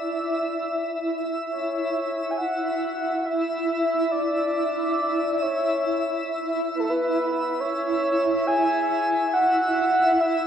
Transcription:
Already playing: E4 D5 E5
1.51 C#5
2.31 G#5
2.37 F#5
3.26 E5
4.11 D5
5.42 C#5
6.75 B4
6.80 A4
6.90 B4
7.60 C#5
8.47 G#5
9.34 F#5
10.21 E5

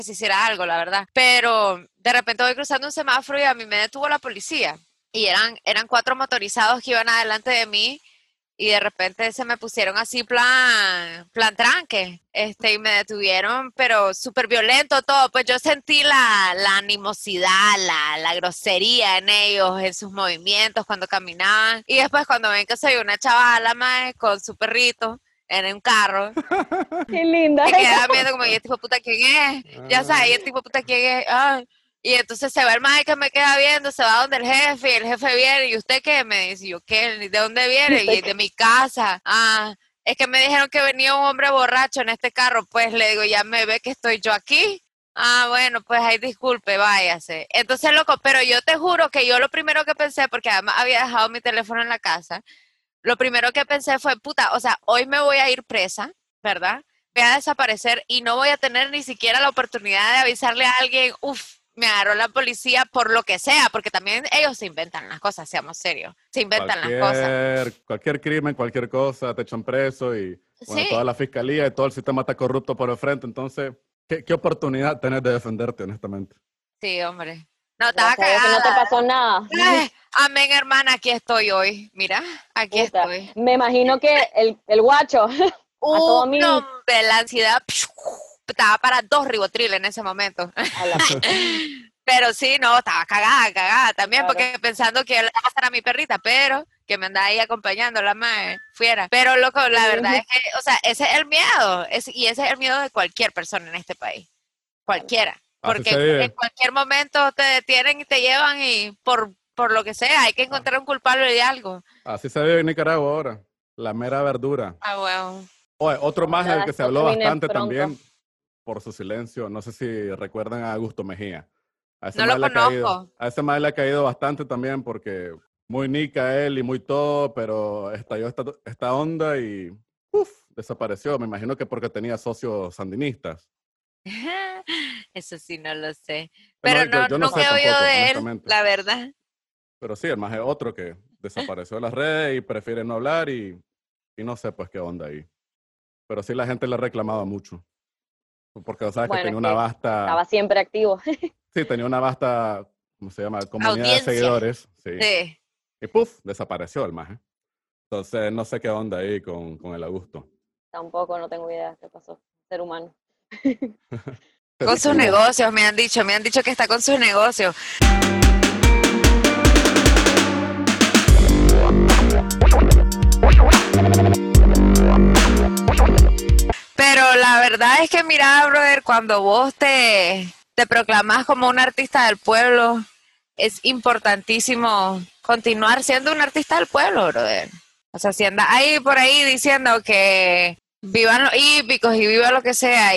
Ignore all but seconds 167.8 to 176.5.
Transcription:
Already playing: G2 G3 A#3 F4, riser
167.81 G3 G4, kick, snare, closed hi-hat
168.02 snare, closed hi-hat
168.22 kick, snare, closed hi-hat
168.43 snare
168.63 A#3 A#4, kick, snare, closed hi-hat
168.84 snare, closed hi-hat
169.04 kick, snare, closed hi-hat
169.24 D4 D5, snare, closed hi-hat
169.45 kick, snare, closed hi-hat
169.56 snare
169.65 snare, closed hi-hat
169.76 snare
169.86 kick, snare, closed hi-hat
169.96 snare
170.06 snare
170.17 snare
170.67 snare
170.81 snare
170.95 snare
171.08 G1 G3 D4 F4 A#4, kick, closed hi-hat, crash, impact
171.29 G1, closed hi-hat
171.49 closed hi-hat
171.90 G1, snare, clap, closed hi-hat
172.01 A#1
172.10 closed hi-hat
172.31 closed hi-hat
172.41 A#1, kick
172.51 closed hi-hat
172.62 G1
172.71 kick, closed hi-hat
172.92 closed hi-hat
173.03 kick
173.12 closed hi-hat
173.23 A#1
173.33 kick
173.53 snare, clap, closed hi-hat
173.73 G2, closed hi-hat
173.94 closed hi-hat
174.14 closed hi-hat
174.35 G1, kick, closed hi-hat
174.55 G1, closed hi-hat
174.75 closed hi-hat
175.16 G1, snare, clap, closed hi-hat
175.27 A#1
175.37 closed hi-hat
175.57 closed hi-hat
175.68 A#1, kick
175.78 closed hi-hat
175.88 G1
175.98 kick, closed hi-hat
176.18 closed hi-hat
176.29 kick
176.39 closed hi-hat

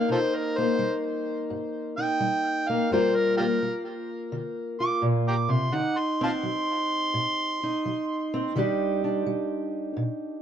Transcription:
Already playing: A#3
0.09 C3 D#4 F4 A4 C5
0.36 A#4
0.58 A#3 C5
0.79 G3
1.50 G2
1.97 D#4 G5
2.20 G3
2.69 A#3 F5
2.91 G2 G3 A#3 F4 A#4 C5
3.15 A#4
3.37 A#3 F4 G4 A#4
3.62 G3
4.32 D3
4.80 F4 D6
5.02 A#2
5.28 G5 A#5 D6
5.49 C3 C6
5.73 D3 D#4 F#5
5.99 C6
6.21 C4 F5 A5 C6
6.43 F#3
7.14 A2
7.63 D#4
7.85 F#3
8.34 C4
8.56 D#3 G3 D4 D#4 G4
9.04 D4
9.26 G3
9.97 A#2

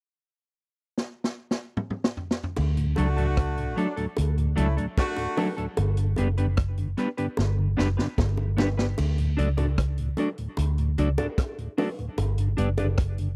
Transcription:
0.98 snare
1.24 snare
1.51 snare
1.77 mid tom
1.90 mid tom
2.04 snare
2.17 floor tom
2.31 snare
2.44 floor tom
2.57 D2, crash, high bongo
2.77 D2 A2, closed hi-hat
2.96 C#2 F#3 A3 D4 F#4 A4, closed hi-hat, high bongo
3.16 D2 A2 F#3 A3 D4 A4, closed hi-hat
3.37 kick, cross-stick, closed hi-hat
3.57 D2 A2, closed hi-hat
3.76 F#3 A3 D4 A4, closed hi-hat
3.96 D2 A2 F#3 A3 D4 A4, closed hi-hat
4.17 D2, closed hi-hat, high bongo
4.38 D2 A2, closed hi-hat
4.56 C#2 F#3 A3 C#4 D4 E4 A4, closed hi-hat
4.77 D2 A2 F#3 A3 D4 A4, closed hi-hat
4.98 A3 D4 F#4, kick, cross-stick, closed hi-hat, high bongo
5.17 D2 A2, closed hi-hat, high bongo
5.37 F#3 A3 D4 A4, open hi-hat, low bongo
5.57 D2 A2 F#3 A3 D4 A4, closed hi-hat
5.77 G1, closed hi-hat, high bongo
5.97 G2 D3, closed hi-hat
6.16 F#1 G3 B3 D4 G4 B4, closed hi-hat, high bongo
6.38 G2 D3 B3 D4 G4 B4, closed hi-hat
6.57 kick, cross-stick, closed hi-hat
6.77 G2 D3, closed hi-hat
6.97 G3 B3 D4 G4 B4, cross-stick, closed hi-hat
7.17 G2 D3 B3 D4 G4 B4, closed hi-hat
7.37 G1, snare, high bongo
7.59 G2 D3
7.77 F#1 G3 B3 D4 G4 B4, snare
7.97 G2 D3 B3 D4 G4 B4, snare
8.18 G1, kick, snare, high bongo
8.37 G2 D3, high bongo
8.57 G3 B3 D4 G4 B4, snare, low bongo
8.78 G2 D3 B3 D4 G4 B4, snare
8.98 D2, crash, high bongo
9.18 D2 A2, closed hi-hat
9.37 C#2 F#3 A3 D4 F#4 A4 D5, closed hi-hat
9.57 D2 A2 D4 F#4 A4 D5, closed hi-hat, high bongo
9.78 kick, cross-stick, closed hi-hat
9.98 D2 A2, closed hi-hat
10.17 F#3 A3 D4 F#4 A4 D5, closed hi-hat, low bongo
10.38 D2 A2, closed hi-hat
10.57 D2, closed hi-hat, high bongo
10.78 D2 A2, closed hi-hat
10.98 C#2 F#3 A3 D4 F#4 A4 D5, closed hi-hat
11.18 D2 A2 D4 F#4 A4 D5, closed hi-hat, high bongo
11.38 kick, cross-stick, closed hi-hat, high bongo
11.58 D2 A2, closed hi-hat
11.78 F#3 A3 D4 F#4 A4 D5, open hi-hat, low bongo
11.98 D2 A2, closed hi-hat
12.18 G1, closed hi-hat, high bongo
12.38 G2 D3, closed hi-hat
12.57 F#1 G3 B3 D4 G4 B4 D5, closed hi-hat
12.78 G2 D3 D4 G4 B4 D5, closed hi-hat, high bongo
12.98 kick, cross-stick, closed hi-hat
13.18 G2 D3, closed hi-hat

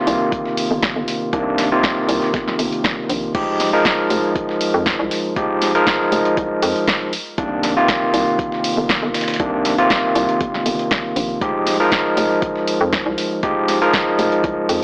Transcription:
Already playing: C3 D#3 A#3 F4
0.07 C2, closed hi-hat, open hi-hat
0.32 kick, closed hi-hat
0.46 snare
0.57 closed hi-hat, open hi-hat
0.71 G1
0.83 kick, snare, closed hi-hat
0.96 G1
1.08 snare, closed hi-hat, open hi-hat
1.33 C2 C3 D#3 A#3 D4, kick, closed hi-hat
1.58 snare, closed hi-hat, open hi-hat
1.72 C3 D#3 A#3 F4
1.83 kick, snare, closed hi-hat
2.09 C2, closed hi-hat, open hi-hat
2.22 snare
2.34 G1, kick, snare, closed hi-hat
2.48 snare
2.59 G1, closed hi-hat, open hi-hat
2.72 closed hi-hat
2.84 kick, snare, closed hi-hat
3.09 A#1, closed hi-hat, open hi-hat
3.35 F1 F3 G#3 D#4 G4, kick, closed hi-hat, crash
3.60 snare, closed hi-hat, open hi-hat
3.73 F3 G#3 D#4 A#4
3.85 kick, snare, closed hi-hat
4.10 F1, closed hi-hat, open hi-hat
4.36 kick, closed hi-hat
4.49 snare
4.61 closed hi-hat, open hi-hat
4.74 F2
4.86 kick, snare, closed hi-hat
4.99 C2
5.11 snare, closed hi-hat, open hi-hat
5.36 F1 F3 G#3 D#4 G4, kick, closed hi-hat
5.62 snare, closed hi-hat, open hi-hat
5.75 F3 G#3 D#4 A#4, closed hi-hat
5.87 kick, snare, closed hi-hat
6.12 F1, closed hi-hat, open hi-hat
6.25 closed hi-hat
6.37 C2, kick, closed hi-hat
6.62 F2, closed hi-hat, open hi-hat
6.76 closed hi-hat
6.88 kick, snare, closed hi-hat
7.13 closed hi-hat, open hi-hat
7.38 C2 C3 D#3 A#3 D4, kick, closed hi-hat
7.63 snare, closed hi-hat, open hi-hat
7.77 C3 D#3 A#3 F4
7.88 kick, snare, closed hi-hat
8.14 C2, closed hi-hat, open hi-hat
8.39 kick, closed hi-hat
8.52 snare
8.64 closed hi-hat, open hi-hat
8.77 G1
8.89 kick, snare, closed hi-hat
9.03 G1
9.14 snare, closed hi-hat, open hi-hat
9.21 snare, closed hi-hat
9.28 snare, closed hi-hat
9.34 snare, closed hi-hat
9.40 C2 C3 D#3 A#3 D4, kick, closed hi-hat
9.65 snare, closed hi-hat, open hi-hat
9.78 C3 D#3 A#3 F4, closed hi-hat
9.90 kick, snare, closed hi-hat
10.15 C2, closed hi-hat, open hi-hat
10.29 closed hi-hat
10.41 G1, kick, closed hi-hat
10.54 snare
10.66 G1, closed hi-hat, open hi-hat
10.79 closed hi-hat
10.91 kick, snare, closed hi-hat
11.16 A#1, closed hi-hat, open hi-hat
11.41 F1 F3 G#3 D#4 G4, kick, closed hi-hat
11.67 snare, closed hi-hat, open hi-hat
11.80 F3 G#3 D#4 A#4
11.92 kick, snare, closed hi-hat
12.17 F1, closed hi-hat, open hi-hat
12.42 kick, closed hi-hat
12.56 snare
12.67 closed hi-hat, open hi-hat
12.81 F2
12.93 kick, snare, closed hi-hat
13.06 C2
13.18 snare, closed hi-hat, open hi-hat
13.43 F1 F3 G#3 D#4 G4, kick, closed hi-hat
13.68 snare, closed hi-hat, open hi-hat
13.82 F3 G#3 D#4 A#4, closed hi-hat
13.94 kick, snare, closed hi-hat
14.19 F1, closed hi-hat, open hi-hat
14.32 closed hi-hat
14.44 C2, kick, closed hi-hat
14.69 F2, closed hi-hat, open hi-hat

